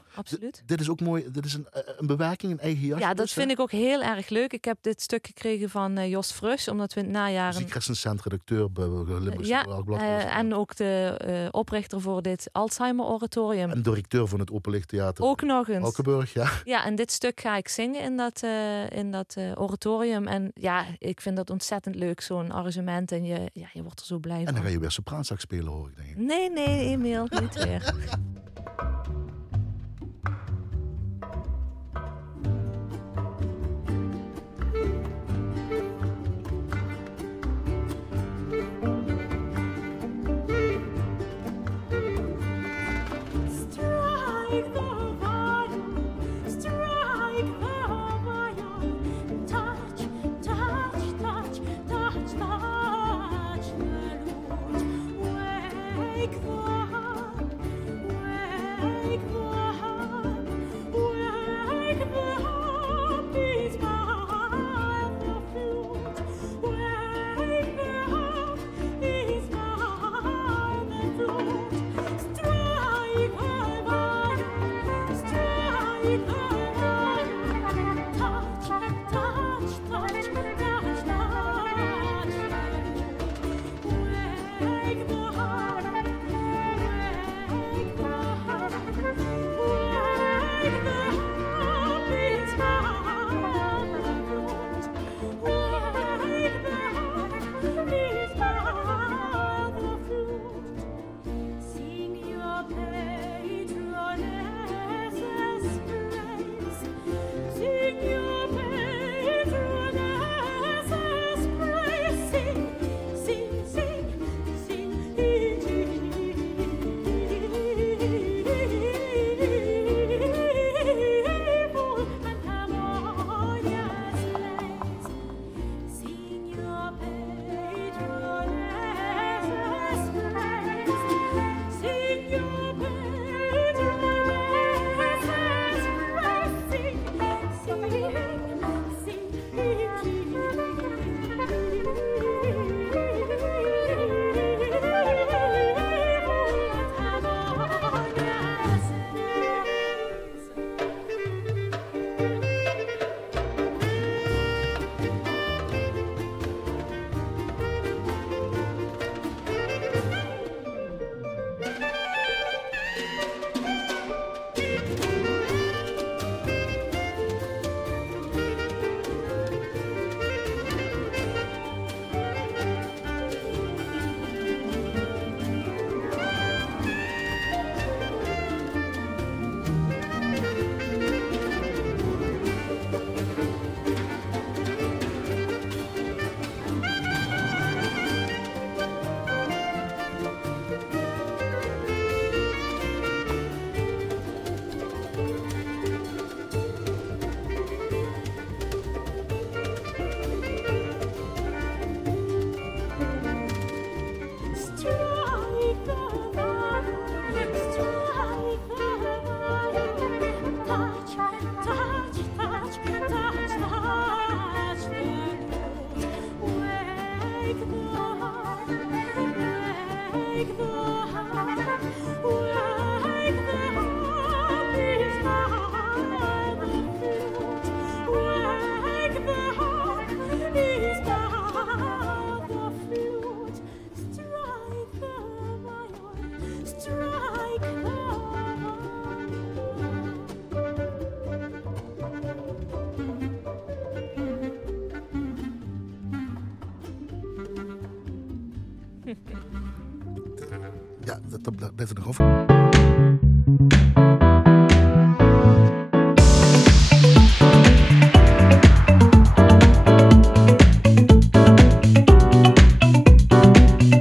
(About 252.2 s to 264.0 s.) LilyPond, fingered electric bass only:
\new Staff \with { instrumentName = "Fingered electric bass" } { \clef bass \time 4/4 \key a \mixolydian \tempo 4 = 122 cis,8 cis8 cis,8 cis8 cis,8 cis16 cis16 cis,8 cis8 | e,8 e8 e,8 e8 a,,8 a,16 a,16 r4 | d,8 d8 d,8 d8 d,8 d16 d16 d,8 d8 | fis,,8 fis,8 fis,,8 fis,8 fis,,8 fis,16 fis,16 fis,,8 a,8~ |
a,8 a,8 a,,8 a,8 a,,8 a,16 a,16 a,,8 a,8 | b,,8 b,8 b,,8 b,8 b,,8 b,16 b,16 b,,8 b,8 | }